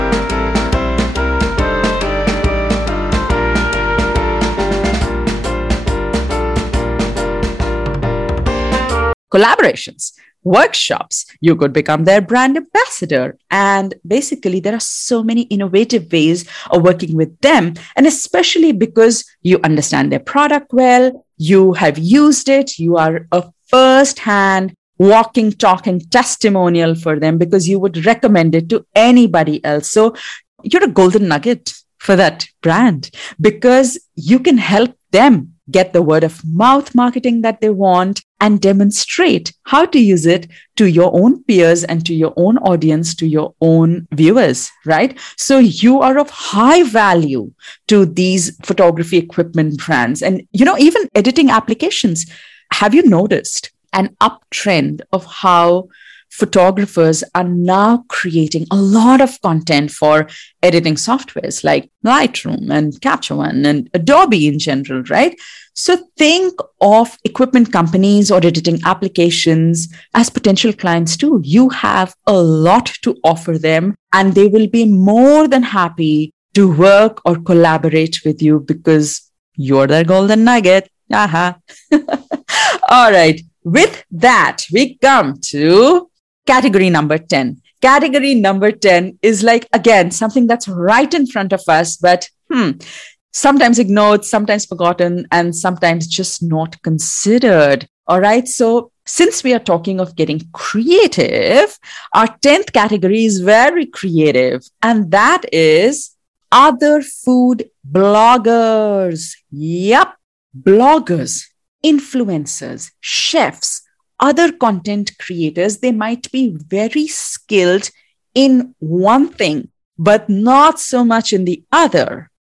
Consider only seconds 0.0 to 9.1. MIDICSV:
0, 0, Header, 1, 6, 480
1, 0, Start_track
1, 0, Key_signature, -2, "major"
1, 0, Tempo, 429799
1, 1769, Time_signature, 4, 2, 24, 8
1, 10198, End_track
2, 0, Start_track
2, 0, Title_t, "Horn section"
2, 0, Program_c, 0, 61
2, 0, Note_on_c, 0, 58, 69
2, 0, Note_on_c, 0, 64, 66
2, 0, Note_on_c, 0, 67, 90
2, 143, Note_off_c, 0, 64, 0
2, 152, Note_off_c, 0, 67, 0
2, 156, Note_on_c, 0, 64, 64
2, 159, Note_on_c, 0, 70, 83
2, 777, Note_off_c, 0, 58, 0
2, 821, Note_off_c, 0, 70, 0
2, 1061, Note_off_c, 0, 64, 0
2, 1306, Note_on_c, 0, 64, 58
2, 1310, Note_on_c, 0, 70, 84
2, 1744, Note_off_c, 0, 64, 0
2, 1746, Note_off_c, 0, 70, 0
2, 1776, Note_on_c, 0, 69, 72
2, 1776, Note_on_c, 0, 72, 100
2, 1777, Note_on_c, 0, 63, 76
2, 2243, Note_off_c, 0, 69, 0
2, 2251, Note_off_c, 0, 72, 0
2, 2255, Note_on_c, 0, 74, 116
2, 2257, Note_on_c, 0, 69, 85
2, 2258, Note_on_c, 0, 67, 82
2, 2685, Note_off_c, 0, 63, 0
2, 2726, Note_off_c, 0, 74, 0
2, 2732, Note_off_c, 0, 69, 0
2, 2733, Note_off_c, 0, 67, 0
2, 2740, Note_on_c, 0, 74, 93
2, 2745, Note_on_c, 0, 69, 82
2, 2746, Note_on_c, 0, 67, 69
2, 3179, Note_off_c, 0, 74, 0
2, 3490, Note_on_c, 0, 72, 102
2, 3649, Note_off_c, 0, 67, 0
2, 3649, Note_off_c, 0, 69, 0
2, 3670, Note_off_c, 0, 72, 0
2, 3685, Note_on_c, 0, 70, 112
2, 3691, Note_on_c, 0, 62, 87
2, 3693, Note_on_c, 0, 67, 85
2, 5081, Note_off_c, 0, 62, 0
2, 5082, Note_off_c, 0, 67, 0
2, 5122, Note_off_c, 0, 70, 0
2, 9756, Note_on_c, 0, 72, 90
2, 9839, Note_off_c, 0, 72, 0
2, 9937, Note_on_c, 0, 67, 71
2, 9939, Note_on_c, 0, 62, 67
2, 9943, Note_on_c, 0, 70, 99
2, 10198, Note_off_c, 0, 62, 0
2, 10198, Note_off_c, 0, 67, 0
2, 10198, Note_off_c, 0, 70, 0
2, 10198, End_track
3, 0, Start_track
3, 0, Title_t, "Grand piano"
3, 0, Program_c, 1, 0
3, 0, Note_on_c, 1, 43, 62
3, 0, Note_on_c, 1, 55, 90
3, 0, Note_on_c, 1, 60, 87
3, 0, Note_on_c, 1, 64, 86
3, 0, Note_on_c, 1, 70, 109
3, 196, Note_off_c, 1, 55, 0
3, 201, Note_off_c, 1, 60, 0
3, 204, Note_off_c, 1, 64, 0
3, 208, Note_off_c, 1, 70, 0
3, 326, Note_on_c, 1, 55, 75
3, 333, Note_on_c, 1, 60, 71
3, 339, Note_on_c, 1, 64, 64
3, 346, Note_on_c, 1, 69, 81
3, 517, Note_off_c, 1, 55, 0
3, 521, Note_off_c, 1, 60, 0
3, 524, Note_off_c, 1, 64, 0
3, 527, Note_off_c, 1, 69, 0
3, 576, Note_off_c, 1, 43, 0
3, 605, Note_on_c, 1, 55, 68
3, 613, Note_on_c, 1, 60, 59
3, 619, Note_on_c, 1, 64, 60
3, 627, Note_on_c, 1, 70, 74
3, 738, Note_off_c, 1, 55, 0
3, 743, Note_off_c, 1, 60, 0
3, 745, Note_off_c, 1, 64, 0
3, 749, Note_off_c, 1, 70, 0
3, 809, Note_on_c, 1, 55, 88
3, 816, Note_on_c, 1, 60, 80
3, 822, Note_on_c, 1, 64, 79
3, 827, Note_on_c, 1, 72, 100
3, 1156, Note_off_c, 1, 55, 0
3, 1160, Note_off_c, 1, 60, 0
3, 1163, Note_off_c, 1, 64, 0
3, 1165, Note_off_c, 1, 72, 0
3, 1285, Note_on_c, 1, 55, 72
3, 1293, Note_on_c, 1, 60, 65
3, 1299, Note_on_c, 1, 64, 67
3, 1307, Note_on_c, 1, 70, 85
3, 1633, Note_off_c, 1, 55, 0
3, 1637, Note_off_c, 1, 60, 0
3, 1641, Note_off_c, 1, 64, 0
3, 1644, Note_off_c, 1, 70, 0
3, 1759, Note_on_c, 1, 55, 91
3, 1762, Note_on_c, 1, 62, 91
3, 1770, Note_on_c, 1, 63, 88
3, 1774, Note_on_c, 1, 69, 106
3, 2110, Note_off_c, 1, 55, 0
3, 2111, Note_off_c, 1, 62, 0
3, 2115, Note_off_c, 1, 63, 0
3, 2117, Note_off_c, 1, 69, 0
3, 2246, Note_on_c, 1, 55, 74
3, 2252, Note_on_c, 1, 62, 71
3, 2259, Note_on_c, 1, 63, 71
3, 2266, Note_on_c, 1, 67, 87
3, 2434, Note_off_c, 1, 55, 0
3, 2437, Note_off_c, 1, 62, 0
3, 2441, Note_off_c, 1, 63, 0
3, 2444, Note_off_c, 1, 67, 0
3, 2528, Note_on_c, 1, 55, 70
3, 2534, Note_on_c, 1, 62, 64
3, 2542, Note_on_c, 1, 63, 62
3, 2548, Note_on_c, 1, 67, 76
3, 2657, Note_off_c, 1, 55, 0
3, 2660, Note_off_c, 1, 62, 0
3, 2664, Note_off_c, 1, 63, 0
3, 2667, Note_off_c, 1, 67, 0
3, 2716, Note_on_c, 1, 55, 79
3, 2719, Note_on_c, 1, 62, 70
3, 2731, Note_on_c, 1, 63, 73
3, 2734, Note_on_c, 1, 67, 84
3, 3067, Note_off_c, 1, 55, 0
3, 3069, Note_off_c, 1, 62, 0
3, 3075, Note_off_c, 1, 63, 0
3, 3076, Note_off_c, 1, 67, 0
3, 3195, Note_on_c, 1, 55, 78
3, 3202, Note_on_c, 1, 62, 71
3, 3209, Note_on_c, 1, 63, 69
3, 3216, Note_on_c, 1, 65, 85
3, 3546, Note_off_c, 1, 55, 0
3, 3550, Note_off_c, 1, 62, 0
3, 3553, Note_off_c, 1, 63, 0
3, 3556, Note_off_c, 1, 65, 0
3, 3676, Note_on_c, 1, 55, 94
3, 3682, Note_on_c, 1, 62, 90
3, 3685, Note_on_c, 1, 46, 64
3, 3688, Note_on_c, 1, 65, 88
3, 3696, Note_on_c, 1, 70, 102
3, 4026, Note_off_c, 1, 55, 0
3, 4029, Note_off_c, 1, 62, 0
3, 4032, Note_off_c, 1, 65, 0
3, 4036, Note_off_c, 1, 70, 0
3, 4156, Note_on_c, 1, 55, 73
3, 4161, Note_on_c, 1, 62, 64
3, 4169, Note_on_c, 1, 65, 64
3, 4173, Note_on_c, 1, 70, 83
3, 4347, Note_off_c, 1, 55, 0
3, 4349, Note_off_c, 1, 62, 0
3, 4353, Note_off_c, 1, 65, 0
3, 4355, Note_off_c, 1, 70, 0
3, 4405, Note_off_c, 1, 46, 0
3, 4438, Note_on_c, 1, 55, 81
3, 4444, Note_on_c, 1, 62, 69
3, 4449, Note_on_c, 1, 65, 71
3, 4457, Note_on_c, 1, 70, 87
3, 4570, Note_off_c, 1, 55, 0
3, 4573, Note_off_c, 1, 62, 0
3, 4575, Note_off_c, 1, 65, 0
3, 4579, Note_off_c, 1, 70, 0
3, 4629, Note_on_c, 1, 55, 91
3, 4635, Note_on_c, 1, 62, 81
3, 4643, Note_on_c, 1, 65, 84
3, 4650, Note_on_c, 1, 69, 94
3, 4982, Note_off_c, 1, 55, 0
3, 4985, Note_off_c, 1, 62, 0
3, 4989, Note_off_c, 1, 65, 0
3, 4992, Note_off_c, 1, 69, 0
3, 5108, Note_on_c, 1, 55, 93
3, 5115, Note_on_c, 1, 62, 81
3, 5118, Note_on_c, 1, 82, 70
3, 5122, Note_on_c, 1, 65, 78
3, 5130, Note_on_c, 1, 67, 98
3, 5386, Note_off_c, 1, 82, 0
3, 5411, Note_on_c, 1, 77, 72
3, 5462, Note_off_c, 1, 55, 0
3, 5465, Note_off_c, 1, 62, 0
3, 5468, Note_off_c, 1, 65, 0
3, 5472, Note_off_c, 1, 67, 0
3, 5589, Note_off_c, 1, 77, 0
3, 5594, Note_on_c, 1, 55, 81
3, 5599, Note_on_c, 1, 62, 72
3, 5607, Note_on_c, 1, 46, 71
3, 5607, Note_on_c, 1, 65, 71
3, 5612, Note_on_c, 1, 70, 84
3, 5944, Note_off_c, 1, 55, 0
3, 5947, Note_off_c, 1, 62, 0
3, 5951, Note_off_c, 1, 65, 0
3, 5954, Note_off_c, 1, 70, 0
3, 6073, Note_on_c, 1, 55, 83
3, 6079, Note_on_c, 1, 62, 75
3, 6085, Note_on_c, 1, 65, 73
3, 6093, Note_on_c, 1, 72, 89
3, 6327, Note_off_c, 1, 46, 0
3, 6424, Note_off_c, 1, 55, 0
3, 6427, Note_off_c, 1, 62, 0
3, 6430, Note_off_c, 1, 65, 0
3, 6434, Note_off_c, 1, 72, 0
3, 6547, Note_on_c, 1, 55, 85
3, 6555, Note_on_c, 1, 62, 76
3, 6559, Note_on_c, 1, 65, 75
3, 6568, Note_on_c, 1, 70, 90
3, 6902, Note_off_c, 1, 55, 0
3, 6906, Note_off_c, 1, 62, 0
3, 6908, Note_off_c, 1, 65, 0
3, 6912, Note_off_c, 1, 70, 0
3, 7027, Note_on_c, 1, 55, 79
3, 7038, Note_on_c, 1, 62, 78
3, 7043, Note_on_c, 1, 65, 76
3, 7050, Note_on_c, 1, 69, 96
3, 7382, Note_off_c, 1, 55, 0
3, 7388, Note_off_c, 1, 62, 0
3, 7390, Note_off_c, 1, 65, 0
3, 7394, Note_off_c, 1, 69, 0
3, 7513, Note_on_c, 1, 55, 80
3, 7520, Note_on_c, 1, 62, 76
3, 7524, Note_on_c, 1, 46, 72
3, 7526, Note_on_c, 1, 65, 76
3, 7532, Note_on_c, 1, 70, 93
3, 7866, Note_off_c, 1, 55, 0
3, 7870, Note_off_c, 1, 62, 0
3, 7873, Note_off_c, 1, 65, 0
3, 7876, Note_off_c, 1, 70, 0
3, 7994, Note_on_c, 1, 55, 88
3, 8001, Note_on_c, 1, 62, 81
3, 8012, Note_on_c, 1, 65, 76
3, 8017, Note_on_c, 1, 70, 93
3, 8248, Note_off_c, 1, 46, 0
3, 8347, Note_off_c, 1, 55, 0
3, 8351, Note_off_c, 1, 62, 0
3, 8356, Note_off_c, 1, 65, 0
3, 8359, Note_off_c, 1, 70, 0
3, 8479, Note_on_c, 1, 55, 77
3, 8489, Note_on_c, 1, 62, 73
3, 8492, Note_on_c, 1, 65, 75
3, 8500, Note_on_c, 1, 70, 87
3, 8831, Note_off_c, 1, 55, 0
3, 8835, Note_off_c, 1, 62, 0
3, 8837, Note_off_c, 1, 65, 0
3, 8841, Note_off_c, 1, 70, 0
3, 8960, Note_on_c, 1, 55, 83
3, 8966, Note_on_c, 1, 62, 71
3, 8973, Note_on_c, 1, 65, 73
3, 8982, Note_on_c, 1, 70, 87
3, 9312, Note_off_c, 1, 55, 0
3, 9315, Note_off_c, 1, 62, 0
3, 9319, Note_off_c, 1, 65, 0
3, 9323, Note_off_c, 1, 70, 0
3, 9444, Note_on_c, 1, 58, 101
3, 9453, Note_on_c, 1, 62, 96
3, 9456, Note_on_c, 1, 46, 70
3, 9459, Note_on_c, 1, 67, 88
3, 9465, Note_on_c, 1, 72, 111
3, 9795, Note_off_c, 1, 58, 0
3, 9800, Note_off_c, 1, 62, 0
3, 9802, Note_off_c, 1, 67, 0
3, 9805, Note_off_c, 1, 72, 0
3, 9929, Note_on_c, 1, 58, 72
3, 9936, Note_on_c, 1, 62, 60
3, 9944, Note_on_c, 1, 67, 63
3, 9948, Note_on_c, 1, 69, 73
3, 10178, Note_off_c, 1, 46, 0
3, 10198, Note_off_c, 1, 58, 0
3, 10198, Note_off_c, 1, 62, 0
3, 10198, Note_off_c, 1, 67, 0
3, 10198, Note_off_c, 1, 69, 0
3, 10198, End_track
4, 0, Start_track
4, 0, Title_t, "Tenor saxophone"
4, 0, Program_c, 2, 66
4, 9749, Note_on_c, 2, 60, 102
4, 9951, Note_on_c, 2, 58, 101
4, 9968, Note_off_c, 2, 60, 0
4, 10198, Note_off_c, 2, 58, 0
4, 10198, End_track
5, 0, Start_track
5, 0, Title_t, "Sub bass"
5, 0, Program_c, 3, 38
5, 0, Note_on_c, 3, 31, 111
5, 265, Note_off_c, 3, 31, 0
5, 335, Note_on_c, 3, 33, 94
5, 741, Note_off_c, 3, 33, 0
5, 814, Note_on_c, 3, 34, 101
5, 1220, Note_off_c, 3, 34, 0
5, 1291, Note_on_c, 3, 36, 96
5, 1534, Note_off_c, 3, 36, 0
5, 1580, Note_on_c, 3, 30, 93
5, 1742, Note_off_c, 3, 30, 0
5, 1772, Note_on_c, 3, 29, 100
5, 2258, Note_on_c, 3, 31, 103
5, 2275, Note_off_c, 3, 29, 0
5, 2660, Note_off_c, 3, 31, 0
5, 2726, Note_on_c, 3, 33, 99
5, 3213, Note_on_c, 3, 31, 101
5, 3229, Note_off_c, 3, 33, 0
5, 3616, Note_off_c, 3, 31, 0
5, 3686, Note_on_c, 3, 34, 110
5, 4092, Note_off_c, 3, 34, 0
5, 4164, Note_on_c, 3, 31, 100
5, 4571, Note_off_c, 3, 31, 0
5, 4642, Note_on_c, 3, 33, 92
5, 5050, Note_off_c, 3, 33, 0
5, 5125, Note_on_c, 3, 31, 92
5, 5368, Note_off_c, 3, 31, 0
5, 5409, Note_on_c, 3, 35, 97
5, 5573, Note_off_c, 3, 35, 0
5, 5604, Note_on_c, 3, 34, 102
5, 5847, Note_off_c, 3, 34, 0
5, 5893, Note_on_c, 3, 31, 85
5, 6055, Note_off_c, 3, 31, 0
5, 6083, Note_on_c, 3, 33, 87
5, 6491, Note_off_c, 3, 33, 0
5, 6561, Note_on_c, 3, 31, 94
5, 6806, Note_off_c, 3, 31, 0
5, 6854, Note_on_c, 3, 36, 86
5, 7017, Note_off_c, 3, 36, 0
5, 7049, Note_on_c, 3, 34, 98
5, 7455, Note_off_c, 3, 34, 0
5, 7524, Note_on_c, 3, 34, 96
5, 7769, Note_off_c, 3, 34, 0
5, 7811, Note_on_c, 3, 31, 93
5, 7976, Note_off_c, 3, 31, 0
5, 8007, Note_on_c, 3, 29, 98
5, 8415, Note_off_c, 3, 29, 0
5, 8489, Note_on_c, 3, 33, 96
5, 8777, Note_on_c, 3, 31, 86
5, 8794, Note_off_c, 3, 33, 0
5, 8941, Note_off_c, 3, 31, 0
5, 8965, Note_on_c, 3, 29, 91
5, 9211, Note_off_c, 3, 29, 0
5, 9262, Note_on_c, 3, 35, 95
5, 9424, Note_off_c, 3, 35, 0
5, 9453, Note_on_c, 3, 34, 107
5, 9861, Note_off_c, 3, 34, 0
5, 9933, Note_on_c, 3, 38, 93
5, 10198, Note_off_c, 3, 38, 0
5, 10198, End_track
6, 0, Start_track
6, 0, Title_t, "Drums"
6, 137, Note_on_c, 9, 38, 111
6, 139, Note_on_c, 9, 53, 58
6, 249, Note_off_c, 9, 38, 0
6, 251, Note_off_c, 9, 53, 0
6, 330, Note_on_c, 9, 53, 87
6, 441, Note_off_c, 9, 53, 0
6, 616, Note_on_c, 9, 38, 118
6, 619, Note_on_c, 9, 53, 60
6, 728, Note_off_c, 9, 38, 0
6, 730, Note_off_c, 9, 53, 0
6, 808, Note_on_c, 9, 53, 76
6, 813, Note_on_c, 9, 36, 114
6, 920, Note_off_c, 9, 53, 0
6, 925, Note_off_c, 9, 36, 0
6, 1097, Note_on_c, 9, 53, 58
6, 1102, Note_on_c, 9, 38, 114
6, 1208, Note_off_c, 9, 53, 0
6, 1213, Note_off_c, 9, 38, 0
6, 1288, Note_on_c, 9, 53, 72
6, 1400, Note_off_c, 9, 53, 0
6, 1567, Note_on_c, 9, 53, 64
6, 1578, Note_on_c, 9, 36, 87
6, 1579, Note_on_c, 9, 38, 104
6, 1679, Note_off_c, 9, 53, 0
6, 1690, Note_off_c, 9, 36, 0
6, 1690, Note_off_c, 9, 38, 0
6, 1769, Note_on_c, 9, 53, 81
6, 1770, Note_on_c, 9, 36, 116
6, 1881, Note_off_c, 9, 53, 0
6, 1882, Note_off_c, 9, 36, 0
6, 2051, Note_on_c, 9, 38, 110
6, 2053, Note_on_c, 9, 53, 59
6, 2162, Note_off_c, 9, 38, 0
6, 2164, Note_off_c, 9, 53, 0
6, 2244, Note_on_c, 9, 53, 89
6, 2356, Note_off_c, 9, 53, 0
6, 2537, Note_on_c, 9, 38, 108
6, 2540, Note_on_c, 9, 53, 60
6, 2649, Note_off_c, 9, 38, 0
6, 2652, Note_off_c, 9, 53, 0
6, 2726, Note_on_c, 9, 53, 74
6, 2727, Note_on_c, 9, 36, 119
6, 2838, Note_off_c, 9, 53, 0
6, 2839, Note_off_c, 9, 36, 0
6, 3016, Note_on_c, 9, 53, 55
6, 3021, Note_on_c, 9, 38, 115
6, 3128, Note_off_c, 9, 53, 0
6, 3133, Note_off_c, 9, 38, 0
6, 3207, Note_on_c, 9, 53, 69
6, 3319, Note_off_c, 9, 53, 0
6, 3483, Note_on_c, 9, 53, 63
6, 3493, Note_on_c, 9, 36, 88
6, 3494, Note_on_c, 9, 38, 100
6, 3595, Note_off_c, 9, 53, 0
6, 3605, Note_off_c, 9, 36, 0
6, 3606, Note_off_c, 9, 38, 0
6, 3686, Note_on_c, 9, 36, 107
6, 3688, Note_on_c, 9, 53, 76
6, 3798, Note_off_c, 9, 36, 0
6, 3799, Note_off_c, 9, 53, 0
6, 3969, Note_on_c, 9, 38, 113
6, 3971, Note_on_c, 9, 53, 59
6, 4080, Note_off_c, 9, 38, 0
6, 4082, Note_off_c, 9, 53, 0
6, 4161, Note_on_c, 9, 53, 85
6, 4273, Note_off_c, 9, 53, 0
6, 4451, Note_on_c, 9, 36, 91
6, 4451, Note_on_c, 9, 38, 106
6, 4453, Note_on_c, 9, 53, 57
6, 4563, Note_off_c, 9, 36, 0
6, 4563, Note_off_c, 9, 38, 0
6, 4565, Note_off_c, 9, 53, 0
6, 4640, Note_on_c, 9, 53, 79
6, 4642, Note_on_c, 9, 36, 111
6, 4751, Note_off_c, 9, 53, 0
6, 4754, Note_off_c, 9, 36, 0
6, 4927, Note_on_c, 9, 53, 56
6, 4932, Note_on_c, 9, 38, 109
6, 5038, Note_off_c, 9, 53, 0
6, 5043, Note_off_c, 9, 38, 0
6, 5120, Note_on_c, 9, 38, 58
6, 5232, Note_off_c, 9, 38, 0
6, 5261, Note_on_c, 9, 38, 67
6, 5373, Note_off_c, 9, 38, 0
6, 5403, Note_on_c, 9, 38, 94
6, 5505, Note_off_c, 9, 38, 0
6, 5505, Note_on_c, 9, 38, 94
6, 5596, Note_on_c, 9, 42, 85
6, 5601, Note_on_c, 9, 36, 99
6, 5617, Note_off_c, 9, 38, 0
6, 5707, Note_off_c, 9, 42, 0
6, 5713, Note_off_c, 9, 36, 0
6, 5885, Note_on_c, 9, 38, 108
6, 5887, Note_on_c, 9, 42, 70
6, 5997, Note_off_c, 9, 38, 0
6, 5999, Note_off_c, 9, 42, 0
6, 6075, Note_on_c, 9, 42, 96
6, 6187, Note_off_c, 9, 42, 0
6, 6368, Note_on_c, 9, 38, 104
6, 6370, Note_on_c, 9, 36, 81
6, 6371, Note_on_c, 9, 42, 68
6, 6480, Note_off_c, 9, 38, 0
6, 6482, Note_off_c, 9, 36, 0
6, 6482, Note_off_c, 9, 42, 0
6, 6559, Note_on_c, 9, 42, 89
6, 6562, Note_on_c, 9, 36, 102
6, 6671, Note_off_c, 9, 42, 0
6, 6674, Note_off_c, 9, 36, 0
6, 6850, Note_on_c, 9, 42, 65
6, 6855, Note_on_c, 9, 38, 103
6, 6962, Note_off_c, 9, 42, 0
6, 6967, Note_off_c, 9, 38, 0
6, 7042, Note_on_c, 9, 42, 78
6, 7154, Note_off_c, 9, 42, 0
6, 7323, Note_on_c, 9, 42, 68
6, 7332, Note_on_c, 9, 36, 87
6, 7334, Note_on_c, 9, 38, 101
6, 7435, Note_off_c, 9, 42, 0
6, 7443, Note_off_c, 9, 36, 0
6, 7446, Note_off_c, 9, 38, 0
6, 7522, Note_on_c, 9, 42, 91
6, 7525, Note_on_c, 9, 36, 98
6, 7633, Note_off_c, 9, 42, 0
6, 7636, Note_off_c, 9, 36, 0
6, 7811, Note_on_c, 9, 38, 104
6, 7813, Note_on_c, 9, 42, 70
6, 7923, Note_off_c, 9, 38, 0
6, 7925, Note_off_c, 9, 42, 0
6, 8003, Note_on_c, 9, 42, 99
6, 8115, Note_off_c, 9, 42, 0
6, 8296, Note_on_c, 9, 36, 78
6, 8297, Note_on_c, 9, 38, 98
6, 8299, Note_on_c, 9, 42, 65
6, 8407, Note_off_c, 9, 36, 0
6, 8409, Note_off_c, 9, 38, 0
6, 8411, Note_off_c, 9, 42, 0
6, 8487, Note_on_c, 9, 36, 103
6, 8489, Note_on_c, 9, 38, 54
6, 8599, Note_off_c, 9, 36, 0
6, 8600, Note_off_c, 9, 38, 0
6, 8777, Note_on_c, 9, 48, 63
6, 8871, Note_off_c, 9, 48, 0
6, 8871, Note_on_c, 9, 48, 59
6, 8969, Note_on_c, 9, 47, 78
6, 8983, Note_off_c, 9, 48, 0
6, 9080, Note_off_c, 9, 47, 0
6, 9258, Note_on_c, 9, 43, 92
6, 9353, Note_off_c, 9, 43, 0
6, 9353, Note_on_c, 9, 43, 84
6, 9449, Note_on_c, 9, 49, 80
6, 9452, Note_on_c, 9, 36, 102
6, 9464, Note_off_c, 9, 43, 0
6, 9561, Note_off_c, 9, 49, 0
6, 9563, Note_off_c, 9, 36, 0
6, 9737, Note_on_c, 9, 38, 103
6, 9739, Note_on_c, 9, 42, 66
6, 9849, Note_off_c, 9, 38, 0
6, 9851, Note_off_c, 9, 42, 0
6, 9929, Note_on_c, 9, 42, 99
6, 10041, Note_off_c, 9, 42, 0
6, 10198, End_track
0, 0, End_of_file